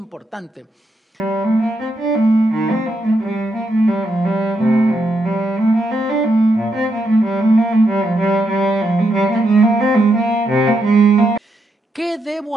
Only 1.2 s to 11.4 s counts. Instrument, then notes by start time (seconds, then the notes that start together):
cello
Already playing: G3
1.44 A3
1.61 A#3
1.80 C4
1.98 D4
2.15 A3
2.52 D#3
2.72 C4
2.86 A#3
3.04 A3
3.21 G3
3.54 A#3
3.70 A3
3.88 G3
4.06 F3
4.25 G3
4.58 C3 A3
4.91 F3
5.25 G3
5.59 A3
5.75 A#3
5.92 C4
6.09 D4
6.24 A3
6.58 A#2
6.75 C4
6.92 A#3
7.08 A3
7.24 G3
7.40 A3
7.58 A#3
7.73 A3
7.88 G3
8.04 F3
8.19 G3
8.48 G3
8.81 F3
8.99 G#3
9.13 G3
9.30 A#3
9.44 G#3
9.63 A#3
9.81 C4
9.95 G#3
10.15 A#3
10.49 C3
10.67 A#3
10.83 G#3
11.18 A#3